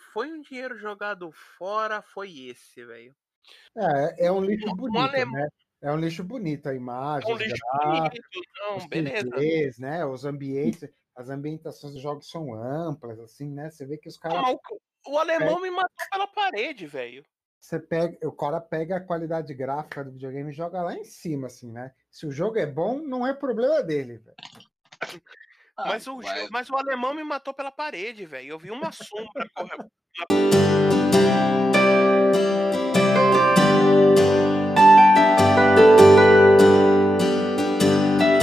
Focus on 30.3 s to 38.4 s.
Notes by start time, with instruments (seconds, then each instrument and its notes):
Already playing: harp D4 E4 G4 A4
30.30 steel-string acoustic guitar G3 B3 D4 G4
30.51 steel-string acoustic guitar G2 D3 G3 B3 D4 G4
30.90 steel-string acoustic guitar G3 B3 D4 G4
31.12 steel-string acoustic guitar C3 G3 C4 E4 G4
31.73 steel-string acoustic guitar C3 G3 C4 E4 G4, harp D5
32.33 steel-string acoustic guitar G3 C4 E4 G4
32.72 steel-string acoustic guitar C4 E4 G4
32.94 steel-string acoustic guitar C3 G3 C4 E4 G4, harp D5
33.15 harp C5
33.32 steel-string acoustic guitar C4 E4 G4, harp D5
33.56 steel-string acoustic guitar G2 D3 G3 B3 D4 G4
34.16 steel-string acoustic guitar G2 D3 G3 B3 D4 G4
34.76 steel-string acoustic guitar G3 B3 D4 G4, harp A5
34.97 harp G5
35.15 steel-string acoustic guitar G3 B3 D4 G4, harp E5
35.37 steel-string acoustic guitar G2 D3 G3 B3 D4 G4, harp D5
35.57 harp B4
35.76 steel-string acoustic guitar G3 B3 D4 G4, harp A4
35.98 steel-string acoustic guitar G2 D3 G3 B3 D4 G4, harp G4
36.17 harp B4
36.59 steel-string acoustic guitar G2 D3 G3 B3 D4 G4
37.19 steel-string acoustic guitar G3 B3 D4 G4
37.58 steel-string acoustic guitar G3 B3 D4 G4
37.80 steel-string acoustic guitar G2 D3 G3 B3 D4 G4
38.19 steel-string acoustic guitar G3 B3 D4 G4, harp E5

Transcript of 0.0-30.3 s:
foi um dinheiro jogado fora, foi esse, velho. É, é um lixo bonito, alem... né? É um lixo bonito a imagem, é um lixo bonito, não, beleza. né? Os ambientes, as ambientações dos jogos são amplas, assim, né? Você vê que os caras. o, o alemão me matou pela parede, velho. Você pega, o cara pega a qualidade gráfica do videogame e joga lá em cima, assim, né? Se o jogo é bom, não é problema dele, velho. Ah, mas, o, mas... mas o alemão me matou pela parede, velho. Eu vi uma sombra na